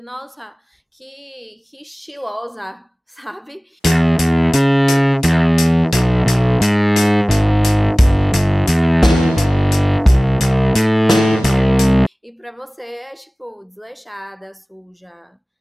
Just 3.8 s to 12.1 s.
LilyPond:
<<
  \new Staff \with { instrumentName = "Picked electric bass" } { \clef bass \time 6/8 \key cis \phrygian \tempo 4. = 58 e,8 e,8 cis4 e,4 | b,,8 b,,8 gis,4 gis,,4 | g,,8 g,,8 e,4 g,,4 | c,8 c,8 a,4 c,4 | }
  \new DrumStaff \with { instrumentName = "Drums" } \drummode { \time 6/8 hh8 hh8 hh8 hh8 hh8 hh8 | hh8 hh8 hh8 hh8 hh8 hh8 | <hh bd>8 hh8 hh8 <hh bd sn>8 hh8 hh8 | <hh bd>8 hh8 hh8 <hh sn>8 hh8 hh8 | }
>>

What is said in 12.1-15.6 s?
E para você é tipo desleixada, suja,